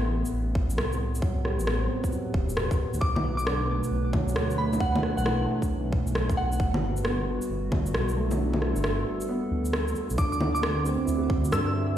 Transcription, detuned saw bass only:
0.00 0.23 A1 medium
0.34 0.77 A1 medium
0.78 1.58 C2 medium
1.59 1.89 A1 medium
2.34 2.78 E1 loud
2.94 3.01 D2 medium
3.01 3.81 B1 medium
3.91 4.35 B1 medium
4.36 5.16 D2 medium
5.18 5.47 B1 medium
5.70 6.37 B1 medium
6.38 6.59 B1 loud
6.60 7.40 G1 medium
7.50 7.93 G1 medium
7.95 8.74 B1 medium
8.76 9.05 G1 medium
9.51 9.95 D2 loud
10.11 10.18 B1 medium
10.18 10.98 D2 medium
11.08 11.52 D2 medium
11.53 11.98 G2 medium

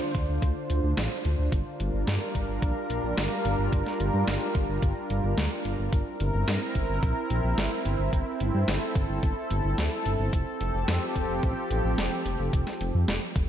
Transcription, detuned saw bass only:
0.15 0.25 D2 medium
0.29 0.39 D2 medium
0.42 0.52 D2 loud
0.70 0.80 D2 loud
0.84 0.94 D2 medium
0.98 1.08 A1 loud
1.25 1.35 D2 loud
1.39 1.49 D2 medium
1.52 1.63 G1 loud
1.80 1.90 G1 medium
1.94 2.04 G1 medium
2.08 2.18 G2 loud
2.35 2.45 G1 medium
2.49 2.59 G1 medium
2.62 2.73 A#1 loud
2.90 3.00 A#1 medium
3.04 3.14 A#1 medium
3.18 3.28 G1 loud
3.45 3.55 G1 loud
3.59 3.69 G1 medium
3.73 3.83 G1 loud
4.00 4.10 G1 loud
4.14 4.24 G2 medium
4.27 4.38 G1 loud
4.55 4.65 G1 medium
4.69 4.79 G1 medium
4.83 4.93 G1 loud
5.10 5.20 G1 medium
5.24 5.34 G1 medium
5.38 5.48 D2 loud
5.65 5.75 G1 loud
5.79 5.89 G1 medium
5.93 6.03 G1 loud
6.20 6.30 G1 loud
6.34 6.44 G1 medium
6.48 6.58 G2 loud
6.75 6.85 G1 medium
6.89 6.99 G1 medium
7.03 7.13 A#1 loud
7.30 7.40 A#1 medium
7.44 7.54 A#1 medium
7.58 7.68 G1 loud
7.85 7.96 G1 medium
7.99 8.09 G1 medium
8.13 8.23 G1 loud
8.41 8.51 G1 medium
8.54 8.64 G2 medium
8.68 8.78 G1 loud
8.95 9.06 G1 medium
9.09 9.20 G1 medium
9.23 9.33 G1 medium
9.51 9.61 G1 medium
9.64 9.75 G1 medium
9.78 9.88 D2 loud
10.06 10.16 G1 medium
10.20 10.30 G1 medium
10.33 10.43 F1 loud
10.61 10.71 F1 medium
10.74 10.85 F1 medium
10.88 10.98 F2 loud
11.16 11.26 F1 medium
11.29 11.40 F1 medium
11.43 11.53 A1 loud
11.70 11.81 A1 medium
11.84 11.95 A1 medium
11.98 12.08 F1 loud
12.26 12.36 F1 loud
12.39 12.50 F1 medium
12.53 12.63 F1 medium
12.81 12.91 F1 medium
12.95 13.05 F2 medium
13.08 13.18 F1 loud
13.36 13.46 F1 medium

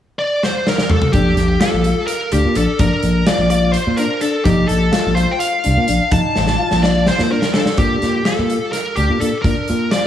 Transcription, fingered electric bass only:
1.14 1.32 A#1 medium
1.37 1.56 A#1 medium
1.74 1.92 A#1 medium
2.33 2.42 D2 medium
2.45 2.54 A#2 medium
2.56 2.65 A#1 medium
2.80 2.89 A#1 loud
3.03 3.22 A#1 medium
3.38 3.75 A#1 medium
3.87 4.05 A#2 medium
4.46 4.64 A#1 loud
4.71 4.88 A#1 medium
5.07 5.24 A#1 medium
5.66 5.75 C2 medium
5.77 5.86 A#2 medium
5.89 5.98 A#1 medium
6.12 6.21 A#1 loud
6.37 6.55 A1 medium
6.72 7.09 A#1 medium
7.20 7.38 A#2 medium
7.78 7.97 A#2 medium
8.03 8.21 A#2 medium
8.39 8.57 A#2 medium
8.97 9.07 D2 medium
9.10 9.19 A#2 medium
9.22 9.31 A#2 medium
9.44 9.54 A#2 medium
9.70 9.88 A#2 medium

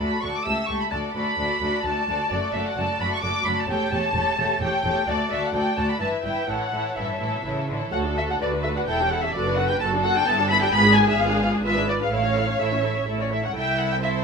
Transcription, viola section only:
0.00 0.22 A3 soft
0.00 0.21 F#4 soft
0.23 0.45 A3 soft
0.23 0.46 F#4 soft
0.46 0.68 A3 soft
0.46 0.67 G4 soft
0.69 0.91 A3 soft
0.69 0.91 G4 soft
0.92 1.14 A3 soft
0.92 1.14 F#4 soft
1.15 1.37 A3 soft
1.15 1.37 F#4 soft
1.38 1.60 A3 soft
1.38 1.60 F#4 soft
1.61 1.83 A3 soft
1.61 1.83 F#4 soft
1.84 2.06 A3 soft
1.84 2.06 F#4 soft
2.07 2.28 A3 soft
2.07 2.28 F#4 soft
2.29 2.52 A3 medium
2.29 2.52 F#4 soft
2.53 2.75 A3 soft
2.53 2.75 F#4 soft
2.76 2.99 A3 soft
2.76 2.99 F#4 soft
3.00 3.22 A3 soft
3.00 3.21 F#4 soft
3.23 3.45 A3 soft
3.23 3.45 F#4 soft
3.46 3.68 A3 soft
3.46 3.69 F#4 soft
3.70 3.91 A3 soft
3.70 3.91 G4 soft
3.92 4.15 A3 soft
3.92 4.15 G4 soft
4.16 4.38 A3 soft
4.16 4.38 G4 soft
4.39 4.61 A3 medium
4.39 4.60 G4 soft
4.61 4.83 A3 soft
4.61 4.83 G4 soft
4.84 5.06 A3 soft
4.84 5.07 G4 soft
5.08 5.29 A3 medium
5.08 5.30 F#4 soft
5.31 5.53 A3 soft
5.31 5.53 F#4 soft
5.54 5.76 A3 soft
5.54 5.76 F#4 soft
5.77 6.01 A3 soft
5.77 6.01 F#4 soft
6.00 6.22 E3 soft
6.00 6.23 E4 soft
6.24 6.47 E3 soft
6.24 6.47 E4 soft
6.48 6.71 E3 soft
6.48 6.71 E4 soft
6.72 6.95 E3 soft
6.72 6.95 E4 soft
6.96 7.19 E3 soft
6.96 7.19 E4 soft
7.20 7.43 E3 soft
7.20 7.43 E4 soft
7.44 7.68 E3 soft
7.44 7.68 E4 soft
7.69 7.93 E3 soft
7.69 7.93 E4 soft
7.93 8.04 F#4 soft
7.93 8.04 A4 soft
8.05 8.17 D4 soft
8.05 8.16 F#4 soft
8.17 8.28 F#4 soft
8.17 8.29 A4 soft
8.29 8.41 D4 soft
8.29 8.40 F#4 soft
8.41 8.52 F#4 soft
8.41 8.52 A4 soft
8.53 8.65 D4 soft
8.53 8.63 F#4 soft
8.65 8.76 F#4 soft
8.65 8.77 A4 soft
8.76 8.88 D4 soft
8.76 8.88 F#4 soft
8.89 9.00 E4 soft
8.89 8.99 A4 soft
9.00 9.12 C#4 soft
9.00 9.12 G4 soft
9.12 9.24 E4 soft
9.12 9.23 A4 soft
9.24 9.35 C#4 soft
9.24 9.35 G4 soft
9.35 9.46 F#4 medium
9.35 9.46 A4 medium
9.47 9.58 D4 soft
9.47 9.58 F#4 medium
9.59 9.69 F#4 medium
9.59 9.70 A4 soft
9.70 9.81 D4 soft
9.70 9.81 F#4 soft
9.82 9.92 F#4 soft
9.82 9.92 A4 medium
9.93 10.04 D4 medium
9.93 10.03 F#4 soft
10.04 10.15 F#4 soft
10.04 10.15 A4 medium
10.16 10.27 D4 medium
10.16 10.27 F#4 medium
10.27 10.38 B3 medium
10.27 10.38 E4 medium
10.39 10.50 D4 medium
10.39 10.50 G4 medium
10.51 10.62 B3 medium
10.51 10.62 E4 medium
10.62 10.73 D4 medium
10.62 10.73 G4 medium
10.73 10.84 B3 medium
10.73 10.83 F4 medium
10.84 10.95 D4 medium
10.84 10.95 G#4 medium
10.96 11.07 B3 medium
10.96 11.07 F4 medium
11.07 11.18 D4 medium
11.07 11.19 G#4 medium
11.18 11.29 B3 medium
11.18 11.29 F4 medium
11.29 11.42 D4 medium
11.29 11.41 G#4 soft
11.42 11.53 B3 medium
11.42 11.53 F4 medium
11.53 11.65 D4 medium
11.53 11.65 G#4 medium
11.65 11.76 B3 medium
11.65 11.76 F4 medium
11.77 11.89 D4 medium
11.77 11.89 G#4 soft
11.88 12.01 B3 soft
11.88 12.01 F4 soft
12.00 12.13 D4 soft
12.00 12.12 G#4 soft
12.12 12.23 E4 soft
12.12 12.23 A4 soft
12.24 12.36 C#4 soft
12.24 12.36 C#5 soft
12.36 12.48 E4 soft
12.36 12.49 A4 soft
12.48 12.60 C#4 soft
12.48 12.60 C#5 soft
12.60 12.72 E4 soft
12.60 12.71 A4 soft
12.72 12.84 C#4 soft
12.72 12.84 C#5 soft
12.84 12.96 E4 soft
12.84 12.96 A4 soft
12.96 13.08 C#4 soft
12.96 13.08 C#5 soft
13.08 13.19 E4 soft
13.08 13.19 A4 soft
13.20 13.32 C#4 soft
13.20 13.32 C#5 soft
13.32 13.44 E4 soft
13.32 13.44 A4 soft
13.44 13.56 C#4 soft
13.44 13.56 C#5 soft
13.56 14.00 E4 medium
13.56 14.00 A4 soft
14.02 14.23 E4 medium
14.02 14.23 A4 medium

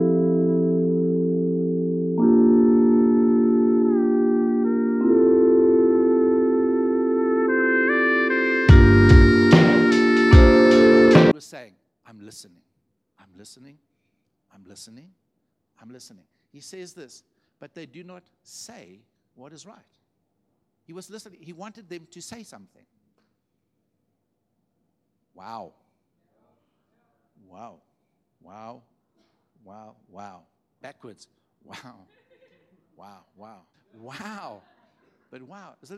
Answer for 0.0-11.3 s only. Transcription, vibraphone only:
0.00 1.76 F3 medium
0.00 1.74 C4 medium
0.00 1.75 E4 medium
0.00 1.77 G4 medium
0.00 1.78 A4 medium
2.18 4.99 A#3 medium
2.18 5.00 D4 medium
2.18 5.01 F4 medium
2.23 5.02 G4 medium
5.01 8.23 C4 medium
5.01 8.24 E4 medium
5.05 8.25 F4 medium
5.05 8.26 G4 soft
5.09 8.27 A4 medium
8.68 10.25 A#3 medium
8.68 10.25 D4 medium
8.68 10.26 F4 medium
8.68 10.26 G4 medium
10.31 10.70 A#3 medium
10.31 10.70 D4 medium
10.31 10.71 F4 medium
10.31 10.72 G4 medium
10.31 10.72 C5 medium
10.72 11.32 A#3 medium
10.72 11.32 D4 medium
10.72 11.32 F4 medium
10.72 11.32 G4 medium
10.72 11.32 A4 medium

